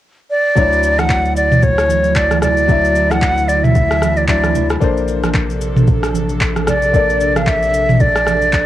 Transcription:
0.31 flute D5
0.55 analog synth bass D2, analog synth pad D3 F#3 E4, grand piano F#3 D4 E4 C#5, kick, low conga, shaker
0.72 shaker
0.83 shaker
0.99 flute F#5, cross-stick, high conga, shaker
1.09 kick, clap, shaker
1.25 shaker
1.36 flute D5, shaker
1.51 mid tom, high conga, shaker
1.62 flute C#5, kick, low conga, shaker
1.78 cross-stick, shaker
1.89 high conga, shaker
2.04 high conga, shaker
2.15 flute D5, kick, clap, shaker
2.31 cross-stick, high conga, shaker
2.42 flute D5, cross-stick, low conga, shaker
2.57 shaker
2.68 grand piano F#3 D4 E4 E5, kick, low conga, shaker
2.85 shaker
2.95 shaker
3.11 flute F#5, cross-stick, high conga, shaker
3.22 kick, clap, shaker
3.38 shaker
3.48 flute D5, shaker
3.64 flute E5, mid tom, high conga, shaker
3.75 kick, low conga, shaker
3.91 cross-stick, shaker
4.02 cross-stick, high conga, shaker
4.17 flute D5, high conga, shaker
4.28 grand piano F#3 D4 E4 E5, flute D5, kick, clap, shaker
4.44 cross-stick, high conga, shaker
4.55 low conga, shaker
4.70 cross-stick, shaker
4.80 analog synth bass A#1, analog synth pad C3 D4 A4, grand piano A#3 D4 A4 C5, kick, low conga, shaker
4.97 shaker
5.08 shaker
5.24 cross-stick, high conga, shaker
5.34 kick, clap, shaker
5.50 shaker
5.61 shaker
5.77 mid tom, high conga, shaker
5.88 kick, low conga, shaker
6.03 cross-stick, shaker
6.14 high conga, shaker
6.29 shaker
6.41 kick, clap, shaker
6.56 cross-stick, high conga, shaker
6.67 flute D5, cross-stick, low conga, shaker
6.82 shaker
6.93 grand piano A#3 D4 A4 D5, kick, low conga, shaker
7.10 shaker
7.21 shaker
7.36 flute F5, cross-stick, high conga, shaker
7.47 flute E5, kick, clap, shaker
7.62 shaker
7.74 shaker
7.89 mid tom, high conga, shaker
8.00 flute D5, kick, low conga, shaker
8.15 cross-stick, shaker
8.27 cross-stick, high conga, shaker
8.41 high conga, shaker
8.53 kick, clap, shaker

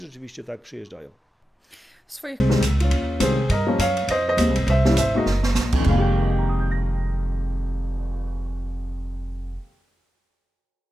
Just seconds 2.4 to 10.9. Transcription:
Already playing: upright bass C2
2.49 grand piano D#3 G3 G#3 C4, snare
2.61 upright bass C#2, kick, hi-hat pedal, ride
2.80 grand piano F4, ride
2.84 grand piano C#4
2.90 upright bass D#2, kick, ride
3.20 upright bass C2, grand piano D#3 G3 G#3 C4 G#4 C5, kick, hi-hat pedal, ride
3.49 upright bass G2, grand piano A#4 D#5, kick, ride
3.67 grand piano F3 G3 A#3 C#4
3.78 upright bass F#2, grand piano C#5 F5, kick, hi-hat pedal, ride
3.97 ride
4.08 upright bass F2, grand piano C5 D#5, kick, ride
4.28 grand piano C5 D#5
4.37 upright bass D#2, grand piano G3 G#3 A#3 C4, kick, hi-hat pedal, ride
4.48 upright bass C2
4.56 upright bass G#1, ride
4.67 upright bass C2, grand piano C5 E5, kick, ride
4.85 grand piano G3 A#3 C#4 E4, snare
4.96 upright bass G#1, grand piano E5, kick, hi-hat pedal, ride
5.00 grand piano C5
5.15 grand piano G#3 A#3 D#4 F#4 D#5
5.19 grand piano A#4
5.26 upright bass F#1, snare
5.43 snare
5.55 upright bass A#1, snare, hi-hat pedal
5.72 grand piano F2, kick, crash
5.80 grand piano D#3
5.84 upright bass F1, grand piano G#3, kick, crash
5.89 grand piano A#3 F5
5.98 grand piano G4
6.03 cymbal swell
6.15 grand piano A#4
6.22 grand piano D#5
6.30 grand piano G5
6.39 grand piano A#5
6.49 grand piano D#6
6.60 grand piano G6
6.71 grand piano A#6

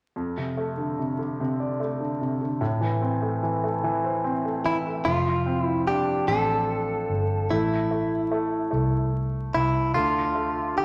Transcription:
0.16 grand piano F2
0.37 grand piano C3
0.57 grand piano A3
0.77 grand piano D3
0.99 grand piano C3
1.19 grand piano D3
1.40 grand piano C3
1.60 grand piano D5
1.80 grand piano A3
2.00 grand piano D3
2.21 grand piano C3
2.41 grand piano D3
2.61 grand piano A2
2.81 grand piano E3
3.02 grand piano C4
3.22 grand piano A3
3.43 grand piano E3
3.64 grand piano A3
3.84 grand piano E3
4.04 grand piano C5
4.24 grand piano C4
4.45 grand piano A3
4.64 grand piano E3, clean electric guitar E4
4.86 grand piano A3
5.05 fingered electric bass F1, grand piano F3, clean electric guitar F4
5.46 grand piano C4
5.63 clean electric guitar E4
5.87 grand piano D4, clean electric guitar G4
6.28 fingered electric bass A1, grand piano C4, clean electric guitar A4
7.10 fingered electric bass G1
7.50 fingered electric bass A1, grand piano A3, clean electric guitar E4
7.91 grand piano A3
8.31 grand piano A3
8.71 fingered electric bass C2, grand piano A3
9.54 fingered electric bass C2, clean electric guitar E4
9.94 fingered electric bass D2, grand piano D3, clean electric guitar F4
10.35 grand piano A3
10.76 grand piano D3, clean electric guitar G4

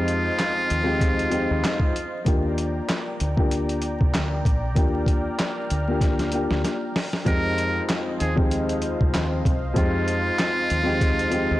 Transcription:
Already playing: fingered electric bass F2, upright piano F2 G#3 C4 D#4 G4, muted trumpet F4, analog synth pad C5 D#5 F5
0.08 closed hi-hat
0.39 snare, clap, closed hi-hat
0.70 fingered electric bass D#2, closed hi-hat
0.83 upright piano F2 G#3 C4 D#4 G4
1.01 kick, closed hi-hat
1.19 closed hi-hat
1.30 upright piano F2 G#3 C4 D#4 G4, closed hi-hat
1.51 fingered electric bass D#2
1.64 snare, clap, closed hi-hat
1.80 kick
1.96 closed hi-hat
2.24 fingered electric bass D#2, upright piano A#3 D4 F4 G4, analog synth pad D5 G5 A#5, kick, closed hi-hat
2.58 closed hi-hat
2.89 snare, clap, closed hi-hat
3.20 fingered electric bass D2, closed hi-hat
3.36 upright piano A#3 D4 F4 G4, kick
3.51 closed hi-hat
3.69 closed hi-hat
3.82 closed hi-hat
4.01 fingered electric bass C2, kick
4.14 fingered electric bass D2, snare, clap, closed hi-hat
4.45 fingered electric bass A#1, kick, closed hi-hat
4.75 fingered electric bass D#2, upright piano A#3 D4 F4 G4, analog synth pad F6, kick, closed hi-hat
5.06 kick, closed hi-hat
5.39 snare, clap, closed hi-hat
5.70 fingered electric bass D2, closed hi-hat
5.88 upright piano A#3 D4 F4 G4
6.01 kick, snare, closed hi-hat
6.19 snare, closed hi-hat
6.32 upright piano A#3 D4 F4 G4, closed hi-hat
6.51 fingered electric bass D2, snare
6.65 snare, closed hi-hat
6.96 snare, open hi-hat
7.13 snare
7.25 upright piano F2 G#3 C4 D#4 G4, fingered electric bass F2, muted trumpet A#4, analog synth pad C5 D#5 F5, kick, closed hi-hat
7.58 closed hi-hat
7.89 snare, clap, closed hi-hat
8.20 fingered electric bass D#2, muted trumpet G#4, closed hi-hat
8.35 upright piano F2 G#3 C4 D#4 G4, kick
8.51 closed hi-hat
8.69 closed hi-hat
8.82 closed hi-hat
9.01 fingered electric bass C2, kick
9.14 fingered electric bass D#2, snare, clap, closed hi-hat
9.45 fingered electric bass C2, kick, closed hi-hat
9.74 upright piano F2 G#3 C4 D#4 G4, fingered electric bass F2, muted trumpet F4, kick, closed hi-hat
10.08 closed hi-hat
10.38 snare, clap, closed hi-hat
10.70 fingered electric bass D#2, closed hi-hat
10.83 upright piano F2 G#3 C4 D#4 G4
11.01 kick, closed hi-hat
11.19 closed hi-hat
11.30 upright piano F2 G#3 C4 D#4 G4, closed hi-hat
11.51 fingered electric bass D#2

